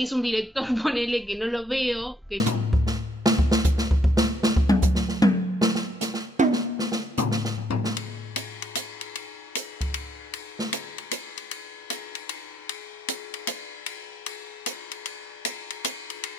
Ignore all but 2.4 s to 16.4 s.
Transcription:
2.46 floor tom loud
2.46 hi-hat pedal medium
2.73 kick medium
2.87 snare soft
3.26 snare loud
3.39 kick medium
3.51 snare loud
3.64 kick medium
3.64 hi-hat pedal medium
3.78 snare medium
3.91 kick medium
4.04 kick medium
4.17 snare loud
4.43 snare loud
4.56 kick medium
4.69 mid tom loud
4.82 kick medium
4.82 hi-hat pedal medium
4.95 snare soft
5.09 snare soft
5.22 mid tom loud
5.61 snare loud
5.75 snare medium
6.01 snare soft
6.01 hi-hat pedal medium
6.14 snare soft
6.39 high tom loud
6.53 snare soft
6.79 snare soft
6.92 snare medium
7.17 floor tom loud
7.17 hi-hat pedal medium
7.31 snare medium
7.45 snare soft
7.57 floor tom soft
7.70 floor tom loud
7.84 snare medium
7.97 ride medium
8.36 hi-hat pedal medium
8.36 ride medium
8.62 ride soft
8.75 hi-hat pedal medium
8.75 ride medium
9.01 ride soft
9.15 ride medium
9.55 hi-hat pedal medium
9.55 ride medium
9.81 kick soft
9.81 ride soft
9.94 ride medium
10.34 ride medium
10.59 snare soft
10.73 hi-hat pedal medium
10.73 ride medium
10.98 ride soft
11.11 hi-hat pedal medium
11.11 ride medium
11.38 ride soft
11.51 ride medium
11.90 hi-hat pedal medium
11.90 ride medium
12.15 ride soft
12.29 ride medium
12.69 ride medium
13.08 hi-hat pedal medium
13.08 ride medium
13.34 ride soft
13.47 hi-hat pedal medium
13.47 ride medium
13.86 ride medium
14.26 ride medium
14.66 hi-hat pedal medium
14.66 ride medium
14.92 ride soft
15.06 ride medium
15.45 hi-hat pedal medium
15.45 ride medium
15.70 ride soft
15.85 hi-hat pedal medium
15.85 ride medium
16.10 ride soft
16.24 ride medium

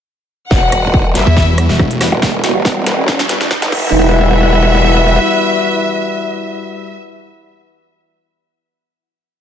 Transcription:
0.51 1.14 E1 medium
0.51 3.69 G3 medium
0.51 3.69 E4 medium
0.51 1.07 F#4 medium
0.51 3.69 F#4 medium
0.51 1.07 F#5 loud
0.51 kick medium
0.51 snare soft
0.51 riser medium
0.72 cross-stick medium
0.72 closed hi-hat medium
0.94 kick medium
1.15 1.25 G1 loud
1.15 1.21 G3 medium
1.15 1.71 E4 medium
1.15 1.21 E4 medium
1.15 1.21 F#4 medium
1.15 1.21 B4 medium
1.15 1.71 E5 loud
1.15 snare medium
1.15 closed hi-hat medium
1.26 1.68 E2 medium
1.37 kick medium
1.37 snare medium
1.58 cross-stick medium
1.58 closed hi-hat medium
1.69 2.10 E1 loud
1.69 snare medium
1.79 kick loud
1.79 cross-stick soft
1.91 closed hi-hat soft
2.01 2.07 G3 medium
2.01 2.07 E4 medium
2.01 2.07 F#4 medium
2.01 2.07 B4 medium
2.01 cross-stick medium
2.01 snare medium
2.01 open hi-hat medium
2.12 2.53 E1 loud
2.22 kick medium
2.22 snare medium
2.44 snare medium
2.44 closed hi-hat medium
2.55 2.99 E1 loud
2.65 kick loud
2.65 snare medium
2.86 2.93 G3 medium
2.86 2.93 E4 medium
2.86 2.93 F#4 medium
2.86 2.93 B4 medium
2.86 snare medium
2.86 closed hi-hat medium
2.99 3.18 D#1 loud
3.08 kick loud
3.08 snare medium
3.19 3.60 E1 loud
3.19 snare medium
3.29 3.36 G3 medium
3.29 3.36 E4 medium
3.29 3.36 F#4 medium
3.29 3.36 B4 medium
3.29 snare loud
3.29 closed hi-hat medium
3.41 snare medium
3.51 kick loud
3.51 snare loud
3.62 3.72 G1 loud
3.62 snare medium
3.62 closed hi-hat soft
3.72 5.18 E1 loud
3.72 6.96 G3 loud
3.72 6.95 E4 medium
3.72 6.96 E4 medium
3.72 6.95 F#4 medium
3.72 6.96 B4 loud
3.72 6.96 B4 medium
3.72 6.96 E5 loud
3.72 6.96 F#5 medium
3.72 kick loud
3.72 crash medium

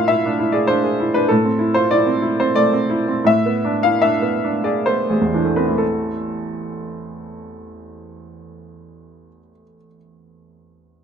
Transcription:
0.00 1.26 A2 soft
0.00 0.25 D4 soft
0.00 0.09 E4 soft
0.00 1.32 F4 soft
0.00 0.08 E5 medium
0.00 1.32 F5 medium
0.08 0.32 E4 soft
0.08 0.52 E5 medium
0.25 0.48 D4 soft
0.40 0.63 E4 soft
0.52 0.78 G#4 soft
0.52 0.68 D5 medium
0.67 0.93 D4 soft
0.67 1.14 C5 medium
0.84 1.08 G#4 soft
1.00 1.24 E4 soft
1.14 1.30 D4 soft
1.14 1.30 B4 medium
1.28 3.23 A2 soft
1.28 1.75 A4 medium
1.45 1.69 C4 soft
1.59 1.84 E4 soft
1.74 1.91 F4 soft
1.74 1.90 C5 medium
1.91 2.17 E4 soft
1.91 2.39 D5 medium
2.06 2.32 C4 soft
2.22 2.49 E4 soft
2.40 2.67 C4 soft
2.40 2.56 C5 medium
2.55 2.84 A3 soft
2.55 3.26 D5 medium
2.73 3.01 C4 soft
2.90 3.19 E4 soft
3.08 3.26 C4 soft
3.24 5.75 A2 medium
3.24 3.82 E5 medium
3.46 3.75 B3 soft
3.65 3.94 D4 soft
3.83 4.03 E4 soft
3.83 4.02 F5 medium
4.02 4.35 D4 soft
4.02 4.65 E5 medium
4.22 4.56 B3 soft
4.44 4.79 D4 soft
4.64 5.00 G#4 soft
4.64 4.87 D5 medium
4.86 5.25 B3 soft
4.86 5.58 C5 medium
5.10 9.29 A1 soft
5.10 5.49 G#4 soft
5.21 9.40 E2 soft
5.33 9.52 E3 soft
5.33 5.71 D4 soft
5.45 9.63 A3 soft
5.56 5.79 B3 soft
5.56 9.75 C4 soft
5.56 5.79 B4 soft
5.67 9.86 E4 soft
5.78 9.97 A4 soft

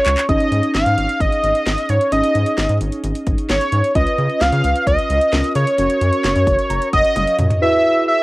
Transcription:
0.00 0.25 C#4 medium
0.00 0.25 F4 medium
0.00 0.25 G#4 medium
0.00 0.26 C#5 medium
0.06 0.15 C#2 loud
0.06 clap loud
0.06 closed hi-hat medium
0.17 clap loud
0.17 closed hi-hat medium
0.29 0.38 G#1 loud
0.29 2.08 C#4 medium
0.29 2.08 D#4 medium
0.29 2.09 G#4 medium
0.29 0.71 D#5 loud
0.29 kick loud
0.29 closed hi-hat medium
0.40 closed hi-hat medium
0.52 0.61 G#2 loud
0.52 closed hi-hat medium
0.63 closed hi-hat soft
0.75 0.84 G#1 medium
0.75 1.22 F5 loud
0.75 snare loud
0.75 closed hi-hat medium
0.86 0.96 G#2 loud
0.86 closed hi-hat soft
0.98 1.07 G#1 loud
0.98 closed hi-hat medium
1.09 closed hi-hat medium
1.20 1.30 G#1 loud
1.20 1.91 D#5 loud
1.20 kick medium
1.20 closed hi-hat medium
1.32 closed hi-hat soft
1.44 1.53 G#1 loud
1.44 closed hi-hat medium
1.55 closed hi-hat medium
1.66 1.76 G#1 loud
1.66 snare loud
1.66 closed hi-hat medium
1.78 closed hi-hat soft
1.89 1.99 G#2 medium
1.89 2.12 C#5 medium
1.89 closed hi-hat medium
2.01 closed hi-hat medium
2.12 2.22 G#1 loud
2.12 3.92 C#4 medium
2.12 3.92 D#4 medium
2.12 3.92 G#4 medium
2.12 2.77 D#5 medium
2.12 closed hi-hat medium
2.24 closed hi-hat medium
2.35 2.44 G#2 medium
2.35 closed hi-hat medium
2.46 closed hi-hat medium
2.58 2.67 G#1 loud
2.58 snare loud
2.58 closed hi-hat medium
2.69 2.79 G#2 loud
2.69 closed hi-hat soft
2.81 2.90 G#1 loud
2.81 closed hi-hat medium
2.92 closed hi-hat soft
3.04 3.13 G#1 loud
3.04 closed hi-hat medium
3.15 closed hi-hat soft
3.27 3.36 G#1 medium
3.27 kick medium
3.27 closed hi-hat medium
3.38 closed hi-hat medium
3.50 3.59 G#1 loud
3.50 3.92 C#5 medium
3.50 snare loud
3.50 closed hi-hat medium
3.61 closed hi-hat soft
3.72 3.82 G#2 loud
3.72 closed hi-hat medium
3.84 closed hi-hat soft
3.95 4.05 C#2 loud
3.95 5.30 C#4 medium
3.95 5.30 F4 medium
3.95 5.30 B4 medium
3.95 4.43 D#5 loud
3.95 kick loud
3.95 closed hi-hat medium
4.07 closed hi-hat medium
4.18 4.28 C#3 loud
4.18 closed hi-hat medium
4.30 closed hi-hat medium
4.41 4.51 C#2 loud
4.41 4.87 F5 loud
4.41 snare loud
4.41 closed hi-hat medium
4.52 4.62 C#3 loud
4.52 closed hi-hat soft
4.64 4.73 C#2 loud
4.64 closed hi-hat medium
4.76 closed hi-hat medium
4.87 4.96 C#2 loud
4.87 5.52 D#5 loud
4.87 kick medium
4.87 closed hi-hat medium
4.99 closed hi-hat soft
5.10 5.19 C#2 loud
5.10 closed hi-hat medium
5.21 closed hi-hat medium
5.33 5.42 C#2 loud
5.33 5.77 C#4 medium
5.33 5.79 F4 soft
5.33 5.77 A#4 medium
5.33 snare loud
5.33 closed hi-hat medium
5.44 closed hi-hat soft
5.55 5.65 C#3 loud
5.55 6.89 C#5 loud
5.55 closed hi-hat medium
5.67 closed hi-hat medium
5.78 5.88 F#1 loud
5.78 7.58 C#4 medium
5.78 7.58 F#4 medium
5.78 7.58 A#4 medium
5.78 closed hi-hat medium
5.90 closed hi-hat medium
6.01 6.11 F#2 loud
6.01 closed hi-hat medium
6.13 closed hi-hat soft
6.24 6.34 F#1 loud
6.24 snare loud
6.24 closed hi-hat medium
6.36 6.45 F#2 loud
6.36 closed hi-hat soft
6.47 6.56 F#1 loud
6.47 6.69 C#6 medium
6.47 kick medium
6.47 closed hi-hat medium
6.59 closed hi-hat soft
6.70 6.79 F#1 loud
6.70 6.91 A#5 medium
6.70 closed hi-hat medium
6.82 closed hi-hat soft
6.93 7.03 F#1 loud
6.93 7.36 D#5 loud
6.93 7.14 F#5 medium
6.93 kick medium
6.93 closed hi-hat medium
7.05 closed hi-hat medium
7.16 7.25 F#1 loud
7.16 7.37 F5 medium
7.16 closed hi-hat medium
7.16 high tom medium
7.27 closed hi-hat soft
7.39 7.48 F#2 loud
7.39 7.60 D#5 medium
7.39 closed hi-hat medium
7.39 mid tom medium
7.50 closed hi-hat medium
7.50 floor tom medium
7.62 8.22 E4 medium
7.62 8.22 F#4 medium
7.62 8.22 G#4 medium
7.62 8.22 B4 medium
7.62 8.04 E5 loud
8.08 8.22 E5 loud

